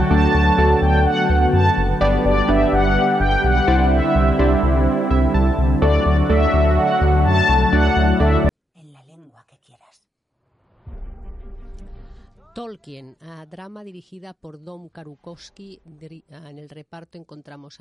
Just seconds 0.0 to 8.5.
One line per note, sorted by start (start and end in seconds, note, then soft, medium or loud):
0.00 3.64 D3 medium
0.00 1.97 F#3 medium
0.00 1.97 F#4 medium
0.10 0.27 D2 loud
0.10 0.43 A3 medium
0.10 3.64 B3 medium
0.10 0.43 D4 medium
0.10 0.43 F#4 medium
0.10 0.43 A4 medium
0.10 0.43 D5 medium
0.10 0.84 A5 loud
0.34 0.51 D2 loud
0.58 0.75 D2 loud
0.58 1.23 A3 medium
0.58 1.23 D4 medium
0.58 1.23 F#4 medium
0.58 1.23 A4 medium
0.58 1.23 D5 medium
0.81 1.07 D2 medium
0.81 1.04 G5 loud
1.05 1.40 F#5 loud
1.29 1.46 D2 loud
1.41 1.46 F#5 medium
1.53 1.70 F#2 loud
1.53 1.86 A5 medium
1.77 1.94 F#1 loud
2.01 2.18 G1 loud
2.01 5.78 G3 medium
2.01 2.33 B3 medium
2.01 2.33 D4 medium
2.01 2.33 G4 medium
2.01 3.66 G4 medium
2.01 2.33 B4 medium
2.01 2.33 D5 loud
2.25 2.41 G1 loud
2.25 2.49 D5 medium
2.48 2.65 G1 loud
2.48 3.13 B3 medium
2.48 3.13 D4 medium
2.48 3.13 G4 medium
2.48 3.13 B4 medium
2.48 3.13 D5 medium
2.48 2.73 E5 loud
2.72 2.97 G1 loud
2.72 3.21 F#5 loud
3.20 3.37 G1 loud
3.20 3.44 G5 loud
3.44 3.60 B1 loud
3.44 3.93 F#5 loud
3.68 4.01 C2 loud
3.68 8.49 D3 medium
3.68 5.80 C4 medium
3.68 4.25 D4 medium
3.68 5.80 E4 medium
3.68 4.25 E4 medium
3.68 4.25 G4 medium
3.68 4.25 C5 medium
3.68 4.25 D5 medium
3.91 5.30 E5 loud
4.15 4.32 C2 loud
4.39 4.56 C2 loud
4.39 5.04 D4 medium
4.39 5.04 E4 medium
4.39 5.04 G4 medium
4.39 5.04 C5 medium
4.39 5.04 D5 medium
4.63 4.88 C2 loud
5.10 5.27 C2 loud
5.10 5.33 E5 medium
5.34 5.51 C2 loud
5.34 5.79 A5 medium
5.58 5.75 C2 loud
5.82 5.99 D2 loud
5.82 8.49 F#3 medium
5.82 8.49 A3 medium
5.82 6.14 A3 medium
5.82 6.14 D4 medium
5.82 7.70 F#4 medium
5.82 6.14 F#4 medium
5.82 6.14 A4 medium
5.82 6.05 D5 loud
5.82 6.14 D5 medium
6.06 6.22 D2 loud
6.06 6.16 D5 medium
6.29 6.46 D2 loud
6.29 6.94 A3 medium
6.29 6.94 D4 medium
6.29 6.94 F#4 medium
6.29 6.94 A4 medium
6.29 6.94 D5 medium
6.29 6.74 E5 loud
6.53 6.78 D2 loud
6.77 7.22 F#5 loud
7.01 7.26 D2 loud
7.25 7.41 F#2 medium
7.25 7.74 A5 loud
7.49 7.65 C2 medium
7.72 7.89 D2 loud
7.72 8.05 A3 medium
7.72 8.05 D4 medium
7.72 8.49 E4 medium
7.72 8.05 F#4 medium
7.72 8.05 A4 medium
7.72 8.05 D5 medium
7.72 8.17 F#5 loud
7.96 8.13 D2 loud
8.20 8.37 D2 loud
8.20 8.49 A3 medium
8.20 8.49 D4 medium
8.20 8.49 F#4 medium
8.20 8.49 A4 medium
8.20 8.49 D5 medium
8.20 8.45 E5 loud
8.44 8.49 D2 loud
8.44 8.49 D5 medium